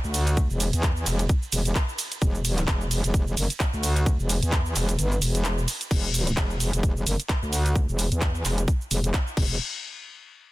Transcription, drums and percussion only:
0.04 cabasa soft
0.14 open hi-hat loud
0.14 ride medium
0.14 cabasa medium
0.27 closed hi-hat medium
0.27 cabasa soft
0.37 kick loud
0.37 closed hi-hat medium
0.37 cabasa soft
0.50 cabasa soft
0.60 open hi-hat loud
0.60 ride medium
0.60 cabasa medium
0.73 closed hi-hat medium
0.73 cabasa soft
0.83 kick loud
0.83 clap loud
0.83 closed hi-hat medium
0.83 cabasa soft
0.96 cabasa soft
1.06 clap soft
1.06 open hi-hat loud
1.06 ride medium
1.06 cabasa medium
1.19 closed hi-hat medium
1.19 cabasa soft
1.29 kick loud
1.29 closed hi-hat soft
1.29 cabasa soft
1.43 cabasa soft
1.52 open hi-hat loud
1.52 ride medium
1.52 cabasa medium
1.65 closed hi-hat medium
1.65 cabasa soft
1.75 kick loud
1.75 clap loud
1.75 closed hi-hat medium
1.75 cabasa soft
1.89 cabasa soft
1.99 open hi-hat loud
1.99 ride medium
1.99 cabasa medium
2.12 closed hi-hat medium
2.12 cabasa soft
2.22 kick loud
2.22 closed hi-hat medium
2.22 cabasa soft
2.35 cabasa soft
2.45 open hi-hat loud
2.45 ride medium
2.45 cabasa medium
2.58 clap soft
2.58 closed hi-hat medium
2.58 cabasa soft
2.68 kick loud
2.68 clap loud
2.68 closed hi-hat medium
2.68 cabasa medium
2.81 cabasa soft
2.91 open hi-hat loud
2.91 ride medium
2.91 cabasa medium
3.04 closed hi-hat medium
3.04 cabasa soft
3.14 kick loud
3.14 closed hi-hat medium
3.14 cabasa soft
3.27 cabasa soft
3.37 open hi-hat loud
3.37 ride medium
3.37 cabasa medium
3.50 closed hi-hat medium
3.50 cabasa soft
3.60 kick loud
3.60 clap loud
3.60 closed hi-hat medium
3.60 cabasa soft
3.74 cabasa soft
3.83 open hi-hat loud
3.83 ride medium
3.83 cabasa medium
3.96 closed hi-hat medium
3.96 cabasa soft
4.06 kick loud
4.06 closed hi-hat medium
4.06 cabasa soft
4.20 cabasa soft
4.29 open hi-hat loud
4.29 ride medium
4.29 cabasa medium
4.43 closed hi-hat medium
4.43 cabasa soft
4.52 kick loud
4.52 clap loud
4.52 closed hi-hat medium
4.52 cabasa soft
4.66 cabasa soft
4.76 clap soft
4.76 open hi-hat loud
4.76 ride medium
4.76 cabasa medium
4.89 closed hi-hat medium
4.89 cabasa soft
4.99 closed hi-hat medium
4.99 cabasa soft
5.12 cabasa soft
5.22 open hi-hat loud
5.22 ride medium
5.22 cabasa medium
5.35 closed hi-hat medium
5.35 cabasa soft
5.45 clap loud
5.45 closed hi-hat medium
5.45 cabasa soft
5.58 cabasa soft
5.68 open hi-hat loud
5.68 ride medium
5.68 cabasa medium
5.81 closed hi-hat medium
5.81 cabasa soft
5.91 kick loud
5.91 closed hi-hat medium
5.91 crash loud
5.91 cabasa soft
6.04 cabasa soft
6.14 open hi-hat loud
6.14 cabasa medium
6.27 closed hi-hat medium
6.27 cabasa soft
6.37 kick loud
6.37 clap loud
6.37 closed hi-hat medium
6.37 cabasa soft
6.51 cabasa soft
6.60 open hi-hat loud
6.60 cabasa medium
6.73 closed hi-hat medium
6.73 cabasa soft
6.83 kick loud
6.83 closed hi-hat medium
6.83 cabasa soft
6.97 cabasa soft
7.07 open hi-hat loud
7.07 cabasa medium
7.20 closed hi-hat medium
7.20 cabasa soft
7.29 kick loud
7.29 clap loud
7.29 closed hi-hat medium
7.29 cabasa soft
7.43 cabasa soft
7.53 open hi-hat loud
7.53 cabasa medium
7.66 closed hi-hat medium
7.66 cabasa soft
7.76 kick loud
7.76 closed hi-hat medium
7.76 cabasa soft
7.89 cabasa soft
7.99 open hi-hat loud
7.99 cabasa medium
8.12 closed hi-hat medium
8.12 cabasa soft
8.22 kick loud
8.22 clap loud
8.22 closed hi-hat medium
8.22 cabasa soft
8.35 cabasa soft
8.45 clap soft
8.45 open hi-hat loud
8.45 cabasa medium
8.58 closed hi-hat medium
8.58 cabasa soft
8.68 kick loud
8.68 closed hi-hat soft
8.68 cabasa soft
8.81 cabasa soft
8.91 open hi-hat loud
8.91 cabasa medium
9.04 closed hi-hat medium
9.04 cabasa soft
9.14 kick loud
9.14 clap loud
9.14 closed hi-hat medium
9.14 cabasa soft
9.27 cabasa soft
9.37 kick loud
9.37 crash medium

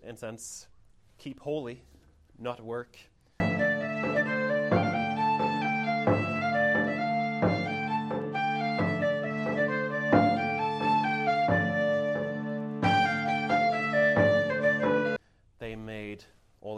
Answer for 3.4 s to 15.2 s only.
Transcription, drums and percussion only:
3.58 frame drum soft
4.03 frame drum medium
4.71 frame drum medium
4.94 frame drum soft
5.39 frame drum medium
6.07 frame drum loud
6.52 frame drum soft
6.75 frame drum medium
7.42 frame drum medium
7.66 frame drum soft
8.11 frame drum medium
8.79 frame drum medium
9.01 frame drum soft
9.46 frame drum medium
10.12 frame drum medium
10.36 frame drum soft
10.80 frame drum medium
11.48 frame drum medium
11.93 frame drum soft
12.15 frame drum medium
12.83 frame drum medium
13.05 frame drum soft
13.49 frame drum medium
14.16 frame drum medium
14.39 frame drum soft
14.83 frame drum medium

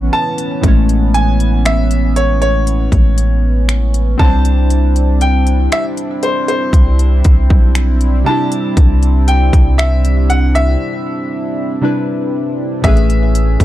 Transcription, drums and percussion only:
0.38 closed hi-hat medium
0.63 kick loud
0.63 closed hi-hat medium
0.89 closed hi-hat soft
1.14 closed hi-hat medium
1.40 closed hi-hat soft
1.65 finger snap loud
1.65 closed hi-hat medium
1.91 closed hi-hat medium
2.16 closed hi-hat medium
2.42 closed hi-hat soft
2.67 closed hi-hat medium
2.92 kick medium
2.92 closed hi-hat soft
3.18 closed hi-hat medium
3.69 finger snap loud
3.69 closed hi-hat medium
3.94 closed hi-hat medium
4.20 kick loud
4.45 closed hi-hat medium
4.70 closed hi-hat medium
4.96 closed hi-hat soft
5.21 closed hi-hat medium
5.47 closed hi-hat medium
5.72 finger snap loud
5.72 closed hi-hat medium
5.97 closed hi-hat medium
6.23 closed hi-hat medium
6.48 closed hi-hat soft
6.73 kick medium
6.73 closed hi-hat medium
6.99 closed hi-hat medium
7.24 kick medium
7.24 closed hi-hat medium
7.50 kick medium
7.75 finger snap loud
7.75 closed hi-hat medium
8.01 closed hi-hat soft
8.52 closed hi-hat medium
8.77 kick loud
8.77 closed hi-hat medium
9.03 closed hi-hat medium
9.28 closed hi-hat medium
9.53 kick loud
9.53 closed hi-hat medium
9.79 finger snap loud
9.79 closed hi-hat medium
10.05 closed hi-hat medium
10.30 closed hi-hat medium
10.55 closed hi-hat medium
12.84 kick loud
12.84 closed hi-hat medium
12.97 closed hi-hat soft
13.10 closed hi-hat medium
13.35 closed hi-hat medium
13.60 kick loud
13.60 closed hi-hat soft

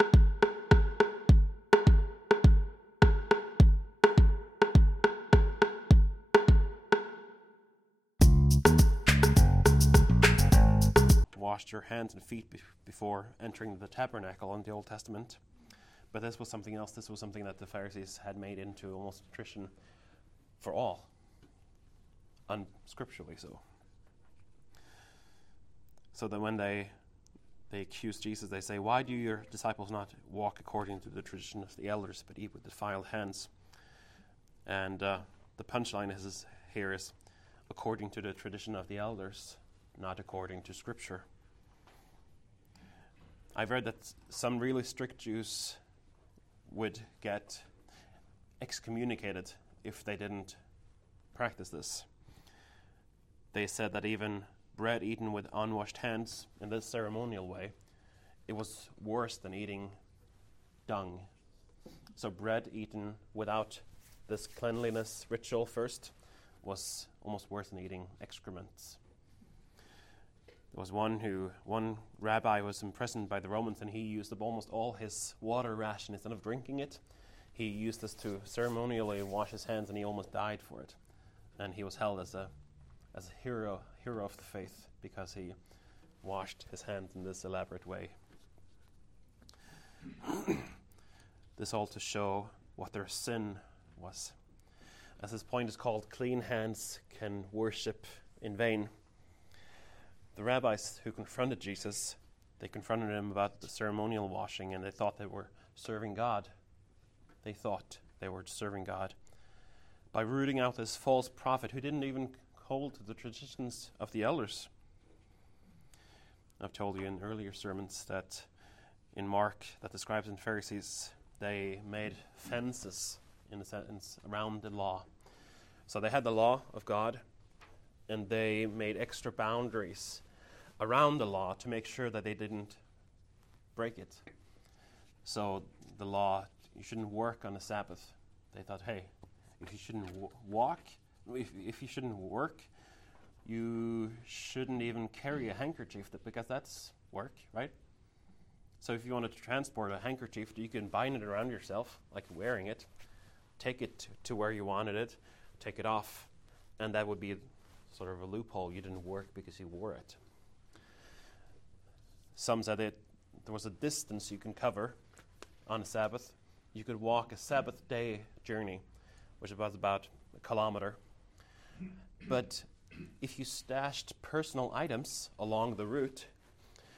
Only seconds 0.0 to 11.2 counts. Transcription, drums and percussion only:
0.00 cross-stick medium
0.14 kick loud
0.43 cross-stick medium
0.71 kick medium
0.71 cross-stick medium
1.00 cross-stick medium
1.29 kick loud
1.73 cross-stick loud
1.87 kick medium
2.31 cross-stick medium
2.44 kick loud
3.02 kick medium
3.02 cross-stick medium
3.31 cross-stick medium
3.60 kick loud
4.04 cross-stick loud
4.18 kick medium
4.62 cross-stick medium
4.75 kick loud
5.04 cross-stick medium
5.33 kick medium
5.33 cross-stick medium
5.62 cross-stick medium
5.91 kick loud
6.35 cross-stick loud
6.48 kick medium
6.92 cross-stick medium
8.21 kick loud
8.21 shaker medium
8.51 shaker medium
8.65 cross-stick loud
8.65 shaker medium
8.78 kick medium
8.78 shaker medium
9.08 clap medium
9.08 shaker medium
9.23 cross-stick medium
9.23 shaker medium
9.37 kick loud
9.37 shaker medium
9.66 cross-stick medium
9.66 shaker medium
9.81 shaker medium
9.94 kick medium
9.94 cross-stick medium
9.94 shaker medium
10.23 cross-stick loud
10.23 clap medium
10.23 shaker soft
10.38 shaker medium
10.52 kick loud
10.52 shaker medium
10.82 shaker medium
10.96 cross-stick loud
10.96 shaker medium
11.09 kick medium
11.09 shaker medium

